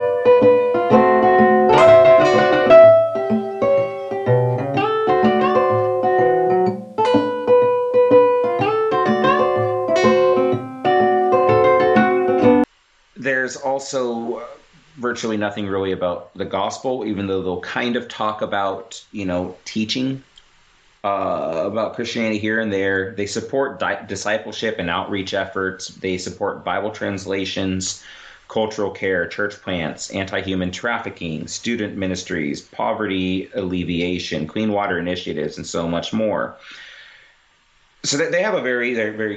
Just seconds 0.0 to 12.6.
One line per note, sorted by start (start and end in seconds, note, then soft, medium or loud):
0.00 0.39 D3 medium
0.00 0.73 F4 medium
0.00 0.24 B4 medium
0.00 1.18 D5 medium
0.25 0.41 B4 medium
0.41 0.86 D4 medium
0.41 0.88 B4 medium
0.74 0.88 F4 medium
0.90 1.35 D3 medium
0.90 1.38 A3 medium
0.90 2.65 C4 medium
0.90 1.21 F#4 medium
0.90 1.69 C5 medium
1.22 2.17 F#4 medium
1.38 1.83 A3 medium
1.69 1.78 A4 medium
1.69 1.86 C5 loud
1.73 1.87 E5 loud
1.78 2.33 C5 medium
1.85 2.30 A2 medium
1.85 2.02 C5 medium
1.85 2.02 E5 medium
2.04 2.18 C5 medium
2.04 2.19 E5 medium
2.18 2.25 E4 medium
2.18 2.35 F#4 medium
2.18 2.35 D5 loud
2.25 2.81 F#4 medium
2.33 2.78 A3 medium
2.33 2.80 C5 medium
2.38 2.51 F#4 medium
2.38 2.52 D5 medium
2.52 2.66 F#4 medium
2.52 2.67 D5 medium
2.66 2.82 C4 medium
2.70 4.08 E5 loud
2.82 3.27 A2 medium
3.15 4.10 G4 medium
3.30 3.75 A3 medium
3.62 4.72 C#5 medium
3.77 4.22 E3 medium
4.11 4.73 G4 medium
4.26 4.58 B2 medium
4.58 4.74 C#3 medium
4.74 5.19 D3 medium
4.74 5.06 A4 medium
5.07 6.02 F#4 medium
5.07 5.23 C5 medium
5.23 5.67 A3 medium
5.23 5.39 D5 medium
5.41 5.86 D5 medium
5.55 6.65 C5 medium
5.70 6.15 A2 medium
6.03 6.65 F#4 medium
6.18 6.50 E3 medium
6.50 6.66 F#3 medium
6.66 7.11 G3 medium
6.98 7.05 A4 medium
7.05 7.45 B4 medium
7.14 7.59 D4 medium
7.47 7.93 B4 medium
7.62 8.07 D3 medium
7.94 8.10 B4 medium
8.11 8.55 D4 medium
8.11 8.57 B4 medium
8.44 8.57 F4 medium
8.59 9.04 D3 medium
8.59 8.91 A4 medium
8.91 9.87 F#4 medium
8.91 9.05 C5 medium
9.05 9.52 A3 medium
9.05 9.22 D5 medium
9.24 9.70 D5 medium
9.39 10.03 C5 medium
9.56 10.00 A2 medium
9.88 9.96 E4 medium
9.96 10.51 F#4 medium
10.03 10.48 A3 medium
10.03 10.50 C5 medium
10.36 11.95 C4 medium
10.52 10.96 D3 medium
10.84 11.79 F#4 medium
10.84 11.46 D5 medium
11.00 11.44 A3 medium
11.32 12.42 C5 medium
11.47 11.92 A2 medium
11.47 11.63 A4 medium
11.64 11.79 C5 medium
11.80 12.42 F#4 medium
11.80 11.95 A4 medium
11.95 12.40 A3 medium
11.95 12.27 C4 medium
11.95 12.42 F#4 medium
12.28 12.43 C4 soft
12.42 12.64 G3 medium
12.42 12.64 B3 medium
12.42 12.64 D4 medium